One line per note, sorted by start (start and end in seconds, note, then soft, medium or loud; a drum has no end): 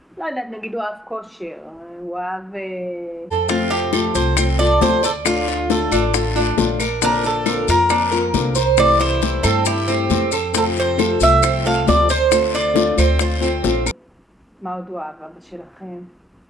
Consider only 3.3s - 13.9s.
3.30 4.09 F2 medium
3.30 3.48 A4 medium
3.48 3.92 C3 medium
3.48 3.92 F3 medium
3.48 3.92 A3 medium
3.48 3.92 C4 medium
3.48 3.93 C4 medium
3.48 3.72 F4 medium
3.48 3.93 F4 medium
3.48 high bongo medium
3.48 long guiro medium
3.48 maracas medium
3.71 4.16 G4 medium
3.71 high bongo soft
3.71 maracas soft
3.93 4.14 C3 medium
3.93 4.14 F3 medium
3.93 4.15 A3 medium
3.93 4.14 C4 medium
3.93 4.13 F4 medium
3.93 4.36 A4 medium
3.93 high bongo medium
3.93 short guiro medium
3.93 claves medium
3.93 maracas soft
4.14 4.77 C2 medium
4.14 4.36 A3 soft
4.14 4.37 C4 soft
4.14 4.36 F4 soft
4.14 4.36 C5 medium
4.14 short guiro medium
4.14 maracas medium
4.37 4.58 F3 soft
4.37 4.59 A3 soft
4.37 4.59 C4 medium
4.37 4.58 C4 soft
4.37 4.58 F4 soft
4.37 4.43 C5 loud
4.37 high bongo medium
4.37 long guiro medium
4.37 claves medium
4.37 maracas medium
4.59 4.79 A3 soft
4.59 4.80 C4 soft
4.59 4.80 F4 soft
4.59 5.02 A4 medium
4.59 4.80 D5 medium
4.59 high bongo soft
4.59 maracas soft
4.80 5.85 D2 medium
4.80 5.02 C3 medium
4.80 5.02 F3 medium
4.80 5.02 A3 medium
4.80 5.02 C4 medium
4.80 5.03 F4 medium
4.80 5.04 C5 medium
4.80 high bongo soft
4.80 low bongo medium
4.80 short guiro medium
4.80 maracas soft
5.03 5.11 A4 medium
5.03 5.46 D5 medium
5.03 muted nylon-string guitar stroke medium
5.03 high bongo soft
5.03 short guiro medium
5.03 maracas medium
5.25 5.68 D3 medium
5.25 5.69 A3 medium
5.25 5.69 D4 medium
5.25 5.69 F4 medium
5.25 5.72 F4 medium
5.25 high bongo medium
5.25 long guiro medium
5.25 claves medium
5.25 maracas medium
5.48 5.91 F4 medium
5.48 high bongo soft
5.48 maracas soft
5.69 5.91 D3 medium
5.69 5.91 A3 medium
5.69 5.91 D4 medium
5.69 5.90 F4 medium
5.69 6.33 A4 medium
5.69 high bongo medium
5.69 short guiro medium
5.69 maracas soft
5.91 6.54 A1 medium
5.91 6.13 A3 soft
5.91 6.13 D4 medium
5.91 6.13 D4 soft
5.91 6.13 F4 soft
5.91 short guiro medium
5.91 claves medium
5.91 maracas medium
6.13 6.35 D3 soft
6.13 6.35 A3 medium
6.13 6.35 D4 soft
6.13 6.35 F4 medium
6.13 6.34 F4 medium
6.13 high bongo medium
6.13 long guiro medium
6.13 maracas medium
6.36 6.56 A3 soft
6.36 6.79 D4 medium
6.36 6.57 D4 soft
6.36 6.57 F4 soft
6.36 high bongo soft
6.36 maracas soft
6.57 7.62 A#1 medium
6.57 6.79 D3 medium
6.57 6.79 A3 medium
6.57 6.79 D4 medium
6.57 6.80 F4 medium
6.57 high bongo soft
6.57 low bongo medium
6.57 short guiro medium
6.57 maracas soft
6.80 7.01 A#4 medium
6.80 muted nylon-string guitar stroke medium
6.80 high bongo soft
6.80 short guiro medium
6.80 claves medium
6.80 maracas medium
7.01 7.45 D3 medium
7.01 7.46 A#3 medium
7.01 7.46 C4 medium
7.01 7.45 D4 medium
7.01 7.46 F4 medium
7.01 7.26 A#4 medium
7.01 high bongo medium
7.01 long guiro medium
7.01 maracas medium
7.24 7.69 A4 medium
7.24 high bongo soft
7.24 maracas soft
7.46 7.67 D3 medium
7.46 7.68 A#3 medium
7.46 7.68 C4 medium
7.46 7.68 F4 medium
7.46 7.89 A#4 medium
7.46 high bongo medium
7.46 short guiro medium
7.46 claves medium
7.46 maracas soft
7.68 8.30 F2 medium
7.68 7.90 A#3 soft
7.68 7.90 C4 soft
7.68 7.90 F4 soft
7.68 8.79 A#4 medium
7.68 short guiro medium
7.68 maracas medium
7.90 8.12 D3 soft
7.90 8.12 A#3 soft
7.90 8.12 C4 medium
7.90 8.12 D4 medium
7.90 8.11 F4 soft
7.90 high bongo medium
7.90 long guiro medium
7.90 claves medium
7.90 maracas medium
8.11 8.34 A#3 soft
8.11 8.34 C4 soft
8.11 8.34 F4 soft
8.11 8.55 A#4 medium
8.11 high bongo soft
8.11 maracas soft
8.34 9.38 C2 medium
8.34 8.55 D3 medium
8.34 8.56 A#3 medium
8.34 8.55 C4 medium
8.34 8.56 F4 medium
8.34 high bongo soft
8.34 low bongo medium
8.34 short guiro medium
8.34 maracas soft
8.55 8.99 C5 medium
8.55 muted nylon-string guitar stroke medium
8.55 high bongo soft
8.55 short guiro medium
8.55 maracas medium
8.77 9.21 C3 medium
8.77 9.21 E3 medium
8.77 9.22 A3 medium
8.77 9.21 C4 medium
8.77 9.22 E4 medium
8.77 9.00 D5 medium
8.77 high bongo medium
8.77 long guiro medium
8.77 claves medium
8.77 maracas medium
9.00 9.43 E4 medium
9.00 9.46 C5 medium
9.00 high bongo soft
9.00 maracas soft
9.22 9.44 C3 medium
9.22 9.44 E3 medium
9.22 9.44 A3 medium
9.22 9.43 C4 medium
9.22 9.42 E4 medium
9.22 high bongo medium
9.22 short guiro medium
9.22 maracas soft
9.43 10.07 G2 medium
9.43 9.64 A3 soft
9.43 9.65 C4 soft
9.43 9.66 C4 medium
9.43 9.65 E4 soft
9.43 9.65 A4 medium
9.43 short guiro medium
9.43 claves medium
9.43 maracas medium
9.65 9.87 E3 soft
9.65 9.87 A3 soft
9.65 9.88 C4 medium
9.65 9.88 E4 medium
9.65 9.87 E4 medium
9.65 10.29 G4 medium
9.65 high bongo medium
9.65 long guiro medium
9.65 maracas medium
9.88 10.09 A3 soft
9.88 10.31 C4 medium
9.88 10.10 C4 soft
9.88 10.09 E4 medium
9.88 high bongo soft
9.88 maracas soft
10.09 11.15 F2 medium
10.09 10.30 C3 medium
10.09 10.30 E3 medium
10.09 10.31 A3 medium
10.09 10.31 C4 medium
10.09 10.30 E4 medium
10.09 high bongo soft
10.09 low bongo medium
10.09 short guiro medium
10.09 maracas soft
10.31 10.54 A4 medium
10.31 muted nylon-string guitar stroke medium
10.31 high bongo soft
10.31 short guiro medium
10.31 claves medium
10.31 maracas medium
10.53 10.96 C3 medium
10.53 10.96 F3 medium
10.53 10.97 A3 medium
10.53 10.97 C4 medium
10.53 10.98 C4 medium
10.53 10.97 F4 medium
10.53 high bongo medium
10.53 long guiro medium
10.53 maracas medium
10.57 10.63 A4 medium
10.76 11.23 C5 medium
10.76 high bongo soft
10.76 maracas soft
10.97 11.19 C3 medium
10.97 11.20 F3 medium
10.97 11.20 A3 medium
10.97 11.20 C4 medium
10.97 11.19 F4 medium
10.97 11.42 A4 medium
10.97 high bongo medium
10.97 short guiro medium
10.97 claves medium
10.97 maracas soft
11.20 11.83 C2 medium
11.20 11.40 A3 soft
11.20 11.41 C4 soft
11.20 11.41 F4 soft
11.20 11.66 E5 loud
11.20 short guiro medium
11.20 maracas medium
11.41 11.63 F3 soft
11.41 11.64 A3 soft
11.41 11.64 C4 soft
11.41 11.65 C4 medium
11.41 11.63 F4 medium
11.41 high bongo medium
11.41 long guiro medium
11.41 claves medium
11.41 maracas medium
11.64 11.85 A3 soft
11.64 11.85 C4 soft
11.64 11.86 F4 medium
11.64 12.08 A4 medium
11.64 11.88 F5 medium
11.64 high bongo soft
11.64 maracas soft
11.86 12.92 D2 medium
11.86 12.08 C3 medium
11.86 12.08 F3 medium
11.86 12.08 A3 medium
11.86 12.08 C4 medium
11.86 12.09 F4 medium
11.86 12.09 D5 medium
11.86 high bongo soft
11.86 low bongo medium
11.86 short guiro medium
11.86 maracas soft
12.09 12.54 C5 medium
12.09 12.53 C5 medium
12.09 muted nylon-string guitar stroke medium
12.09 high bongo soft
12.09 short guiro medium
12.09 maracas medium
12.31 12.73 D3 medium
12.31 12.73 A3 medium
12.31 12.74 C4 medium
12.31 12.74 F4 medium
12.31 high bongo medium
12.31 long guiro medium
12.31 claves medium
12.31 maracas medium
12.54 12.97 F4 medium
12.54 12.99 D5 medium
12.54 high bongo soft
12.54 maracas soft
12.74 12.96 D3 medium
12.74 12.96 A3 medium
12.74 12.96 C4 medium
12.74 12.95 F4 medium
12.74 high bongo medium
12.74 short guiro medium
12.74 maracas soft
12.96 13.60 D2 medium
12.96 13.18 A3 soft
12.96 13.19 C4 soft
12.96 13.20 C4 medium
12.96 13.18 F4 soft
12.96 13.20 C5 medium
12.96 short guiro medium
12.96 claves medium
12.96 maracas medium
13.19 13.41 D3 soft
13.19 13.41 A3 soft
13.19 13.39 C4 medium
13.19 13.39 F4 soft
13.19 13.42 F4 medium
13.19 13.62 C5 medium
13.19 high bongo medium
13.19 long guiro medium
13.19 maracas medium
13.41 13.62 A3 soft
13.41 13.63 C4 soft
13.41 13.85 C4 medium
13.41 13.63 F4 medium
13.41 high bongo soft
13.41 maracas soft
13.63 13.91 A#1 medium
13.63 13.84 D3 medium
13.63 13.84 A3 medium
13.63 13.85 C4 medium
13.63 13.85 F4 medium
13.63 high bongo soft
13.63 low bongo medium
13.63 short guiro medium
13.63 maracas soft
13.85 13.91 A#4 medium
13.85 muted nylon-string guitar stroke medium
13.85 high bongo soft
13.85 short guiro medium
13.85 claves medium
13.85 maracas medium